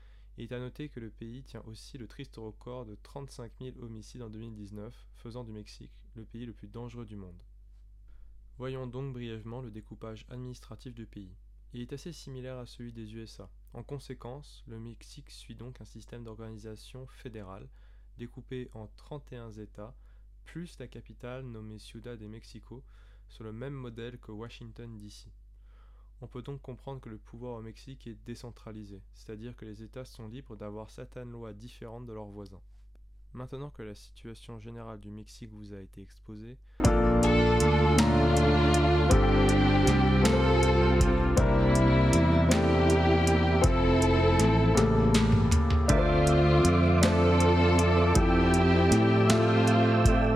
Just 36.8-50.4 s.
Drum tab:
HH |x-x-x-x-x-x-|x-x-x-x-x-x-|x-x-x-x-x-x-|x-x-x-x-x-x-|
SD |------o-----|----o-o-----|------o-----|----o-o-o---|
T2 |------------|------------|------------|---------o--|
FT |------------|------------|------------|----------oo|
BD |o-----------|o---------o-|o-----------|o-----------|

HH |x-x-x-x-x-x-|x-x-x-x-x-x-|
SD |------o-----|----o-o-----|
T2 |------------|------------|
FT |------------|------------|
BD |o-----------|o---------o-|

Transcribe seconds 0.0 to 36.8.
Il est à noter que le pays tient aussi le triste record de 35 000 homicides en 2019, faisant du Mexique le pays le plus dangereux du monde. Voyons donc brièvement le découpage administratif du pays. Il est assez similaire à celui des USA. En conséquence, le Mexique suit donc un système d'organisation fédérale découpé en 31 États, plus la capitale nommée Ciudad de Mexico, sur le même modèle que Washington DC. On peut donc comprendre que le pouvoir au Mexique est décentralisé, c'est-à-dire que les États sont libres d'avoir certaines lois différentes de leurs voisins. Maintenant que la situation générale du Mexique vous a été exposée,